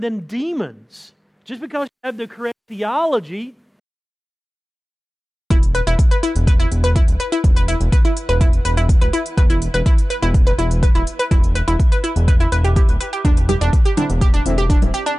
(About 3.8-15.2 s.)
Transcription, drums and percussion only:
5.50 kick, closed hi-hat
5.63 closed hi-hat
5.75 closed hi-hat
5.87 closed hi-hat
5.99 kick, closed hi-hat
6.11 closed hi-hat
6.23 closed hi-hat
6.36 closed hi-hat
6.47 kick, closed hi-hat
6.60 closed hi-hat
6.72 closed hi-hat
6.84 closed hi-hat
6.96 kick, closed hi-hat
7.08 closed hi-hat
7.20 closed hi-hat
7.32 closed hi-hat
7.44 kick, closed hi-hat
7.57 closed hi-hat
7.68 closed hi-hat
7.81 closed hi-hat
7.92 kick, closed hi-hat
8.05 closed hi-hat
8.17 closed hi-hat
8.29 closed hi-hat
8.41 kick, closed hi-hat
8.53 closed hi-hat
8.65 closed hi-hat
8.77 closed hi-hat
8.89 kick, closed hi-hat
9.02 closed hi-hat
9.13 closed hi-hat
9.26 closed hi-hat
9.38 kick, closed hi-hat
9.50 closed hi-hat
9.62 closed hi-hat
9.74 closed hi-hat
9.86 kick, closed hi-hat
9.98 closed hi-hat
10.10 closed hi-hat
10.23 closed hi-hat
10.34 kick, closed hi-hat
10.47 closed hi-hat
10.59 closed hi-hat
10.71 closed hi-hat
10.83 kick, closed hi-hat
10.95 closed hi-hat
11.07 closed hi-hat
11.19 closed hi-hat
11.31 kick, closed hi-hat
11.44 closed hi-hat
11.55 closed hi-hat
11.68 closed hi-hat
11.79 kick, closed hi-hat
11.92 closed hi-hat
12.04 closed hi-hat
12.16 closed hi-hat
12.28 kick, closed hi-hat
12.40 closed hi-hat
12.52 closed hi-hat
12.64 closed hi-hat
12.76 kick, closed hi-hat
12.89 closed hi-hat
13.01 closed hi-hat
13.13 closed hi-hat
13.25 kick, closed hi-hat
13.37 closed hi-hat
13.49 closed hi-hat, low conga
13.61 closed hi-hat
13.73 kick, closed hi-hat
13.85 closed hi-hat
13.97 closed hi-hat, low conga
14.10 closed hi-hat
14.21 kick, closed hi-hat
14.34 closed hi-hat
14.46 closed hi-hat
14.58 closed hi-hat
14.70 kick, closed hi-hat
14.82 closed hi-hat, low conga
14.94 closed hi-hat
15.06 closed hi-hat

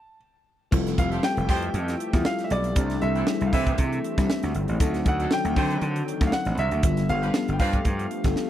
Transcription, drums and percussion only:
0.72 kick, crash
0.87 snare, closed hi-hat
0.98 kick, closed hi-hat
1.12 closed hi-hat
1.23 snare
1.37 closed hi-hat
1.49 kick, open hi-hat
1.62 closed hi-hat
1.74 closed hi-hat
1.88 snare, closed hi-hat
2.00 closed hi-hat
2.13 kick, snare, closed hi-hat
2.25 snare
2.39 snare, closed hi-hat
2.50 closed hi-hat
2.64 closed hi-hat
2.76 kick, closed hi-hat
2.90 snare, closed hi-hat
3.02 closed hi-hat
3.15 closed hi-hat
3.27 snare
3.41 closed hi-hat
3.53 kick, open hi-hat
3.67 kick, closed hi-hat
3.78 kick, closed hi-hat
3.92 closed hi-hat
4.04 closed hi-hat
4.18 kick, snare, closed hi-hat
4.30 snare
4.43 snare, closed hi-hat
4.55 closed hi-hat
4.68 closed hi-hat
4.80 kick, closed hi-hat
4.94 snare, closed hi-hat
5.06 kick, closed hi-hat
5.20 closed hi-hat
5.31 snare
5.45 closed hi-hat
5.56 kick, open hi-hat
5.70 closed hi-hat
5.81 closed hi-hat
5.96 closed hi-hat
6.08 closed hi-hat
6.21 kick, snare, closed hi-hat
6.32 snare
6.45 snare, closed hi-hat
6.58 closed hi-hat
6.71 closed hi-hat
6.83 kick, closed hi-hat
6.97 snare, closed hi-hat
7.09 closed hi-hat
7.23 closed hi-hat
7.34 snare
7.48 closed hi-hat
7.59 kick, open hi-hat
7.73 kick, closed hi-hat
7.85 kick, closed hi-hat
7.99 closed hi-hat
8.11 closed hi-hat
8.24 kick, snare, closed hi-hat
8.36 snare

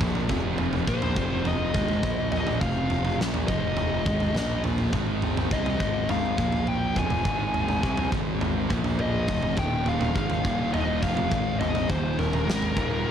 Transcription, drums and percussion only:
0.01 kick, floor tom
0.15 floor tom, mid tom
0.29 kick, floor tom
0.58 floor tom
0.73 floor tom
0.88 kick
1.02 floor tom
1.16 kick
1.45 floor tom
1.74 kick, floor tom
1.88 floor tom
2.03 kick, mid tom
2.32 floor tom
2.47 floor tom, mid tom
2.61 kick, floor tom
2.90 floor tom
3.05 floor tom
3.21 snare
3.34 floor tom
3.48 kick, mid tom
3.77 floor tom
4.06 kick, floor tom
4.20 floor tom
4.35 snare, mid tom
4.64 floor tom
4.78 floor tom, mid tom
4.93 kick, floor tom
5.22 floor tom
5.37 floor tom
5.51 kick
5.66 floor tom
5.80 kick
6.09 floor tom
6.38 kick, floor tom
6.52 floor tom
6.67 mid tom
6.96 kick, floor tom
7.10 floor tom, mid tom
7.25 kick, floor tom
7.54 floor tom
7.68 floor tom
7.83 kick
7.97 floor tom
8.12 kick
8.41 floor tom
8.70 kick, floor tom
8.84 floor tom
8.99 mid tom
9.28 kick, floor tom
9.43 floor tom, mid tom
9.57 kick, floor tom
9.86 floor tom
10.01 floor tom
10.16 kick
10.30 floor tom
10.45 kick
10.74 floor tom
11.02 kick, floor tom
11.17 floor tom
11.31 kick, mid tom
11.61 floor tom
11.75 floor tom, mid tom
11.90 kick, floor tom
12.19 floor tom
12.33 floor tom
12.50 snare
12.62 floor tom
12.77 kick, mid tom

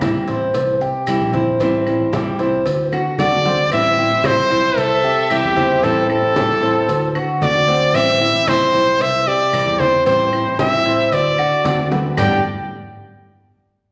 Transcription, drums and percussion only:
0.01 cowbell, high conga, claves, maracas
0.28 cowbell, high conga, maracas
0.54 cowbell, high conga, maracas
0.81 high conga, maracas
1.07 cowbell, high conga, claves, maracas
1.33 cowbell, high conga, maracas
1.60 cowbell, high conga, maracas
1.87 high conga, claves, maracas
2.13 cowbell, high conga, maracas
2.39 cowbell, high conga, maracas
2.66 cowbell, high conga, maracas
2.92 high bongo, high conga, claves, maracas
3.18 cowbell, low bongo, high conga, maracas
3.45 cowbell, low bongo, high conga, maracas
3.72 cowbell, high conga, claves, maracas
3.98 high conga, maracas
4.24 cowbell, high conga, claves, maracas
4.51 cowbell, high conga, maracas
4.77 cowbell, high conga, maracas
5.04 high conga, maracas
5.30 cowbell, high conga, claves, maracas
5.56 cowbell, high conga, maracas
5.83 cowbell, high conga, maracas
6.10 high conga, claves, maracas
6.36 cowbell, high conga, maracas
6.62 cowbell, high conga, maracas
6.89 cowbell, high conga, maracas
7.15 high conga, claves, maracas
7.42 cowbell, high conga, maracas
7.68 cowbell, high conga, maracas
7.94 cowbell, claves, maracas
8.21 high conga, maracas
8.47 cowbell, high conga, claves, maracas
8.74 cowbell, high conga, maracas
9.00 cowbell, high conga, maracas
9.27 high conga, maracas
9.53 cowbell, high conga, claves, maracas
9.80 cowbell, high conga, maracas
10.06 cowbell, high conga, maracas
10.33 high conga, claves, maracas
10.59 cowbell, high conga, maracas
10.86 cowbell, high conga, maracas
11.12 cowbell, high conga, maracas
11.38 high conga, claves, maracas
11.65 cowbell, high bongo, high conga, maracas
11.91 cowbell, low bongo, high conga, maracas
12.17 low bongo, low conga, claves, maracas

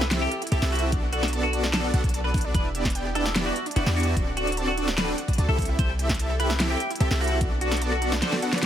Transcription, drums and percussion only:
0.01 snare
0.11 snare, closed hi-hat
0.32 closed hi-hat
0.42 closed hi-hat
0.47 closed hi-hat
0.52 closed hi-hat
0.62 snare
0.72 closed hi-hat, open hi-hat
0.79 closed hi-hat
0.92 kick, closed hi-hat
1.13 closed hi-hat
1.23 snare, closed hi-hat
1.28 closed hi-hat
1.33 closed hi-hat
1.53 closed hi-hat
1.64 snare
1.73 snare, closed hi-hat
1.94 closed hi-hat
2.04 kick, closed hi-hat
2.09 closed hi-hat
2.14 closed hi-hat
2.34 kick, closed hi-hat, open hi-hat
2.41 closed hi-hat
2.54 kick, closed hi-hat
2.75 closed hi-hat
2.85 kick, snare, closed hi-hat
2.90 closed hi-hat
2.95 closed hi-hat
3.15 closed hi-hat
3.26 snare
3.36 snare, closed hi-hat
3.56 closed hi-hat
3.66 closed hi-hat
3.71 closed hi-hat
3.76 closed hi-hat
3.86 snare
3.96 closed hi-hat, open hi-hat
4.03 closed hi-hat
4.17 kick, closed hi-hat
4.37 closed hi-hat
4.47 closed hi-hat
4.52 closed hi-hat
4.57 closed hi-hat
4.78 closed hi-hat
4.88 snare
4.98 snare, closed hi-hat
5.18 closed hi-hat
5.28 kick, closed hi-hat
5.33 closed hi-hat
5.38 closed hi-hat
5.59 kick, closed hi-hat, open hi-hat
5.65 closed hi-hat
5.79 kick, closed hi-hat
5.99 closed hi-hat
6.09 kick, snare, closed hi-hat
6.14 closed hi-hat
6.19 closed hi-hat
6.40 closed hi-hat
6.50 snare
6.60 snare, closed hi-hat
6.80 closed hi-hat
6.91 closed hi-hat
6.96 closed hi-hat
7.00 closed hi-hat
7.11 snare
7.21 closed hi-hat, open hi-hat
7.27 closed hi-hat
7.41 kick, closed hi-hat
7.61 closed hi-hat
7.72 snare, closed hi-hat
7.77 closed hi-hat
7.82 closed hi-hat
8.02 closed hi-hat
8.12 snare
8.22 snare, closed hi-hat
8.32 snare
8.42 closed hi-hat
8.53 snare, closed hi-hat
8.58 closed hi-hat

